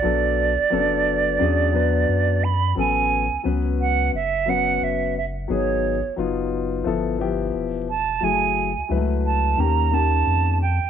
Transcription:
X:1
M:4/4
L:1/16
Q:"Swing 16ths" 1/4=88
K:A
V:1 name="Flute"
d12- d2 b2 | g4 z2 f2 e2 f2 e2 e2 | c4 z8 z2 a2 | g4 z2 a2 ^a2 =a4 =g2 |]
V:2 name="Grand piano"
[F,B,DA]2 z2 [F,B,CDA]4 [F,CDG]2 [F,B,DB]4 z2 | [F,B,CA]2 z2 [F,B,CB]4 z2 [F,B,CB]4 z2 | [F,B,^DG]2 z2 [F,B,D^E]4 [=F,B,=EA]2 [F,B,E=G]4 z2 | [F,A,EG]2 z2 [F,G,A,EB]4 [^D,^A,C=G]2 [D,A,CG]4 z2 |]
V:3 name="Analog synth bass" clef=bass
B,,,3 F,,, F,,,4 E,,4 F,,4 | A,,,3 C,, C,,4 F,,,4 F,,,4 | G,,,3 F,,, F,,,4 =G,,,4 E,,,4 | F,,,3 C,, C,,4 ^D,,4 ^E,,3 E,, |]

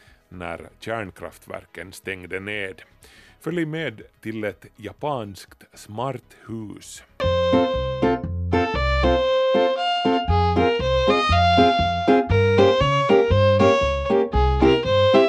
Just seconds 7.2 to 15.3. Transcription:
X:1
M:2/4
L:1/16
Q:"Swing" 1/4=118
K:F
V:1 name="Fiddle"
c6 z2 | z2 A2 d2 c2- | c4 f3 z | [K:Fm] A2 B2 c2 e2 |
f6 z2 | B2 c2 d2 B2 | c2 d4 z2 | A2 B2 c2 =e2 |]
V:2 name="Steel-string acoustic guitar"
z2 [CFA]2 z2 [CFA]2 | z2 [CFA]2 z2 [CFA]2 | z2 [CFA]2 z2 [CFA]2 | [K:Fm] z2 [CFA]2 z2 [CFA]2 |
z2 [CFA]2 z2 [CFA]2 | z2 [B,DG]2 z2 [B,DG]2 | z2 [B,DG]2 z2 [B,DG]2 | z2 [C=EG]2 z2 [CEG]2 |]
V:3 name="Upright bass" clef=bass
F,,4 C,,4 | F,,4 C,,4 | z8 | [K:Fm] F,,4 C,,2 z2 |
F,,4 F,,2 z2 | G,,4 D,2 z2 | G,,4 D,,2 z2 | C,,4 G,,2 z2 |]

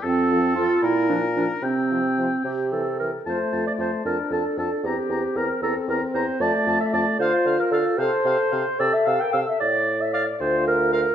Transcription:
X:1
M:6/8
L:1/16
Q:3/8=76
K:F
V:1 name="Oboe"
A6 B6 | g8- g z3 | a2 a2 a2 a2 a2 a2 | b2 b2 b2 b2 b2 b2 |
a2 a2 a2 f2 f2 f2 | f2 f2 f2 e'2 e'2 e'2 | z4 f z4 z f z |]
V:2 name="Flute"
z2 A2 A2 z2 B2 B2 | z2 c2 c2 G2 A2 B2 | c3 d c2 B2 A2 A2 | G4 B2 A2 B2 c2 |
d3 e d2 c3 B A2 | c6 d e f g f e | d3 e d2 c2 B2 B2 |]
V:3 name="Clarinet"
C4 F2 E2 D2 D2 | C6 G2 A2 B2 | c3 d c2 B2 A2 A2 | G4 B2 A2 B2 c2 |
d3 e d2 c3 B A2 | c6 d e f g f e | d3 e d2 c2 B2 B2 |]
V:4 name="French horn"
z2 F,2 F,2 z2 F,2 F,2 | z2 F,2 F,2 z2 E,2 E,2 | A,6 D6 | C6 C6 |
A,6 F6 | A6 A3 B A2 | z6 F6 |]
V:5 name="Bassoon" clef=bass
F,,6 B,,6 | C,6 C,6 | F,,2 F,,2 F,,2 F,,2 F,,2 F,,2 | E,,2 E,,2 E,,2 E,,2 E,,2 E,,2 |
F,,2 F,,2 F,,2 D,2 D,2 D,2 | C,2 C,2 C,2 C,2 C,2 C,2 | A,,6 D,,6 |]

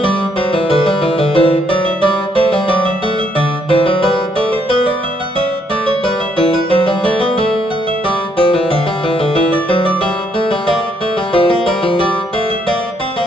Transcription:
X:1
M:4/4
L:1/16
Q:1/4=90
K:C
V:1 name="Harpsichord"
d2 c2 B4 c2 d e d2 c2 | d e ^f e d2 c2 B2 d c B d e f | e2 d ^c B e c B =c2 d2 e2 ^f e | d2 g2 f4 e d c d e4 |
[K:Gdor] d4 c2 B2 d2 f e d2 c2 |]
V:2 name="Harpsichord" clef=bass
G,2 ^F, E, D, G, E, D, E,2 F,2 G,2 A, G, | ^F,2 A,2 D,2 E, F, G,2 A,2 B,4 | ^C2 A,2 G,2 E,2 ^F, G, A, B, A,4 | G,2 F, E, D, G, E, D, E,2 ^F,2 G,2 A, G, |
[K:Gdor] B,2 A, G, F, B, G, F, G,2 A,2 B,2 C B, |]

